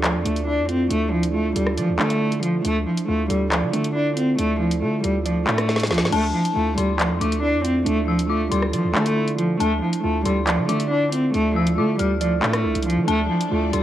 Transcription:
Already playing: 808-style bass D2, synth keys D4 E4 F4 A4
0.04 cello F3, synth keys D5, clap, closed hi-hat
0.15 808-style bass F2
0.25 808-style bass D2, cello A3, synth keys D4, closed hi-hat
0.36 closed hi-hat
0.47 cello D4, synth keys E4
0.58 808-style bass F2
0.69 cello C4, synth keys F4, closed hi-hat
0.90 808-style bass D2, cello A3, synth keys D4, closed hi-hat
1.13 cello F3, synth keys E4
1.23 closed hi-hat
1.34 cello A3, synth keys F4
1.56 808-style bass D2, cello G3, synth keys A4, closed hi-hat
1.67 cross-stick
1.78 808-style bass F3, cello F3, synth keys D5, closed hi-hat
1.89 808-style bass D2
1.99 808-style bass D3, cello A3, synth keys D4, clap
2.10 closed hi-hat
2.21 synth keys E4
2.32 closed hi-hat
2.43 cello F3, synth keys F4, closed hi-hat
2.65 808-style bass D2, cello A3, synth keys D4, closed hi-hat
2.86 cello F3, synth keys E4
2.97 closed hi-hat
3.08 808-style bass D2, cello A3, synth keys F4
3.30 808-style bass D2, cello G3, synth keys A4, closed hi-hat
3.52 cello F3, synth keys D5, clap, closed hi-hat
3.62 808-style bass D3
3.73 808-style bass D3, cello A3, synth keys D4, closed hi-hat
3.84 closed hi-hat
3.95 cello D4, synth keys E4
4.17 cello C4, synth keys F4, closed hi-hat
4.38 808-style bass D2, cello A3, synth keys D4, closed hi-hat
4.60 cello F3, synth keys E4
4.71 closed hi-hat
4.82 808-style bass D3, cello A3, synth keys F4
5.03 808-style bass D2, cello G3, synth keys A4, closed hi-hat
5.25 cello F3, synth keys D5, closed hi-hat
5.47 808-style bass A2, cello A3, synth keys D4, clap
5.58 cross-stick, closed hi-hat
5.68 synth keys E4, snare
5.76 snare, closed hi-hat
5.83 snare, closed hi-hat
5.91 808-style bass C2, cello F3, synth keys F4, snare, closed hi-hat
5.98 808-style bass A2, snare
6.05 snare
6.12 808-style bass D2, cello A3, synth keys D4, synth bell A5, closed hi-hat, crash
6.34 cello F3, synth keys E4
6.45 closed hi-hat
6.55 808-style bass D2, cello A3, synth keys F4
6.78 808-style bass D2, cello G3, synth keys A4, synth bell C6, closed hi-hat
6.99 cello F3, synth keys D5, clap, closed hi-hat
7.10 808-style bass F2
7.21 808-style bass D2, cello A3, synth keys D4, synth bell D6, closed hi-hat
7.32 closed hi-hat
7.43 cello D4, synth keys E4
7.54 808-style bass F2
7.64 cello C4, synth keys F4, closed hi-hat
7.86 808-style bass D2, cello A3, synth keys D4, closed hi-hat
8.08 cello F3, synth keys E4, synth bell E6
8.19 closed hi-hat
8.30 cello A3, synth keys F4, synth bell D6
8.51 808-style bass D2, cello G3, synth keys A4, synth bell C6, closed hi-hat
8.62 cross-stick
8.73 808-style bass F3, cello F3, synth keys D5, closed hi-hat
8.84 808-style bass D2
8.95 808-style bass D3, cello A3, synth keys D4, clap
9.06 closed hi-hat
9.17 synth keys E4
9.28 closed hi-hat
9.38 cello F3, synth keys F4, closed hi-hat
9.60 808-style bass D2, cello A3, synth keys D4, synth bell A5, closed hi-hat
9.82 cello F3, synth keys E4
9.93 closed hi-hat
10.03 808-style bass D2, cello A3, synth keys F4
10.25 808-style bass D2, cello G3, synth keys A4, synth bell C6, closed hi-hat
10.47 cello F3, synth keys D5, clap, closed hi-hat
10.58 808-style bass D3
10.69 808-style bass D3, cello A3, synth keys D4, synth bell D6, closed hi-hat
10.80 closed hi-hat
10.91 cello D4, synth keys E4
11.12 cello C4, synth keys F4, closed hi-hat
11.34 808-style bass D2, cello A3, synth keys D4, closed hi-hat
11.56 cello F3, synth keys E4, synth bell E6
11.67 closed hi-hat
11.78 808-style bass D3, cello A3, synth keys F4, synth bell D6
11.99 808-style bass D2, cello G3, synth keys A4, synth bell F6, closed hi-hat
12.21 cello F3, synth keys D5, closed hi-hat
12.43 808-style bass A2, cello A3, synth keys D4, clap
12.54 cross-stick, closed hi-hat
12.64 808-style bass C2, synth keys E4
12.75 808-style bass C2, closed hi-hat
12.83 cello F3, synth keys F4, closed hi-hat
12.90 closed hi-hat
12.97 808-style bass F3
13.07 808-style bass D2, string section F3 D4 A4 D5, cello A3, synth keys D4, synth bell A5, closed hi-hat
13.30 cello F3, synth keys E4
13.41 closed hi-hat
13.51 808-style bass D2, cello A3, synth keys F4
13.73 808-style bass D2, cello G3, synth keys A4, synth bell C6, closed hi-hat

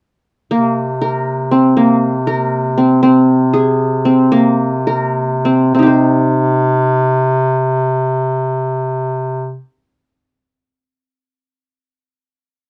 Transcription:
0.51 bass clarinet C3, qanun A#3
1.01 qanun A#4
1.52 qanun C4
1.77 bass clarinet C3, qanun A#3
2.27 qanun A#4
2.78 qanun C4
3.03 bass clarinet C3, qanun C4
3.53 qanun G#4
4.05 qanun C4
4.32 bass clarinet C3, qanun A#3
4.87 qanun A#4
5.45 qanun C4
5.74 bass clarinet C3, qanun C4
5.79 qanun D#4 G4
5.87 qanun C5

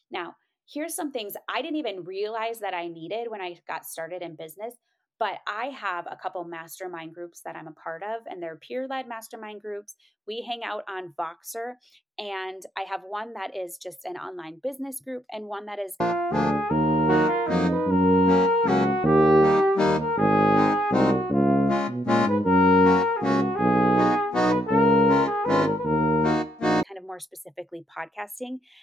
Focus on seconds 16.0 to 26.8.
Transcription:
Already playing: accordion F3 A#3 D4, flugelhorn F4
16.31 tuba D2, accordion F3 A#3 D4, flugelhorn G#4
16.70 tuba D#2, flugelhorn A#4
17.08 accordion F#3 A#3 D#4, trumpet F#4
17.28 trumpet F4
17.47 tuba F2, accordion F#3 A#3 D#4, trumpet D#4
17.72 flugelhorn B4
17.87 tuba F#2, flugelhorn A#4
18.26 accordion F#3 A#3 C#4
18.64 tuba C#2, accordion F#3 A#3 C#4, flugelhorn F#4
19.03 tuba D#2, flugelhorn G4
19.41 accordion G3 A#3 D#4
19.77 tuba D#2, accordion G3 A#3 D#4
20.00 flugelhorn A#4
20.17 tuba G#1, flugelhorn G#4
20.55 accordion G#3 C4 D#4
20.91 tuba C2, accordion G#3 C4 D#4, flugelhorn F#4
21.30 tuba C#2, flugelhorn F4
21.68 accordion G#3 C#4 F4
21.88 tuba B2
22.06 tuba A#2, accordion G#3 C#4 F4
22.26 tuba G#2, flugelhorn B4
22.45 tuba F#2, flugelhorn A#4
22.84 accordion A#3 C#4 F#4
23.17 flugelhorn F#4 G#4
23.22 tuba C#2, accordion A#3 C#4 F#4
23.56 flugelhorn G#4
23.60 tuba B1
23.97 accordion B3 D#4 F#4
24.33 tuba B1, accordion B3 D#4 F#4
24.49 flugelhorn B4
24.68 tuba C#2, flugelhorn A#4
25.08 accordion G#3 C#4 F4
25.26 flugelhorn G#4
25.45 tuba G#1, accordion G#3 C#4 F4, flugelhorn B4
25.65 flugelhorn A#4
25.78 flugelhorn B4
25.84 tuba D#2, flugelhorn A#4
26.24 accordion A#3 D#4 F#4
26.61 tuba A#1, accordion A#3 D#4 F#4

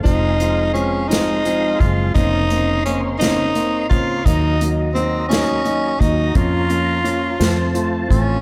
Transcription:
0.03 fingered electric bass F1, upright piano F3 G#3 C4, tenor saxophone D#4, tonewheel organ G#4 F5 C6, kick, closed hi-hat
0.40 upright piano F3 G#3 C4, closed hi-hat
0.74 upright piano F3 G#3 C4, tenor saxophone C#4, closed hi-hat
1.08 upright piano F3 G#3 C4, tenor saxophone D#4, closed hi-hat
1.13 snare
1.45 upright piano F3 G#3 C4, closed hi-hat
1.80 fingered electric bass F#1, upright piano F3 G#3 C4, tenor saxophone F4, kick, closed hi-hat
2.14 fingered electric bass F1, upright piano C#3 A#3 C4, tenor saxophone D#4, tonewheel organ A#4 C#5, kick, closed hi-hat
2.50 upright piano C#3 A#3 C4, closed hi-hat
2.85 upright piano C#3 A#3 C4, tenor saxophone C#4, closed hi-hat
3.19 upright piano C#3 A#3 C4, tenor saxophone D#4, snare, closed hi-hat
3.55 upright piano A#3 C4, closed hi-hat
3.90 fingered electric bass C#2, upright piano C#3 A#3 C4, tenor saxophone F4, kick, closed hi-hat
4.25 fingered electric bass D#2, upright piano F#3 A#3 D#4, tenor saxophone D#4, tonewheel organ F#4 D#5 A#5, kick, closed hi-hat
4.60 upright piano F#3 A#3 D#4, closed hi-hat
4.94 upright piano F#3 A#3 D#4, tenor saxophone C4, closed hi-hat
5.29 upright piano F#3 A#3 D#4, tenor saxophone C#4, snare, closed hi-hat
5.65 upright piano F#3 A#3 D#4, closed hi-hat
6.00 fingered electric bass D#2, upright piano F#3 A#3 D#4, tenor saxophone D#4, kick, closed hi-hat
6.35 fingered electric bass F2, upright piano F3 A#3 C#4, tonewheel organ F4 C#5, tenor saxophone F4, kick, closed hi-hat
6.70 upright piano F3 A#3 C#4, closed hi-hat
7.04 upright piano F3 A#3 C#4, closed hi-hat
7.39 fingered electric bass F2, upright piano F3 A3 C4, tonewheel organ C5 A5, snare, closed hi-hat
7.74 upright piano F3 A3 C4, closed hi-hat
8.08 fingered electric bass A1, upright piano F3 A3 C4, tenor saxophone C#4, kick, closed hi-hat

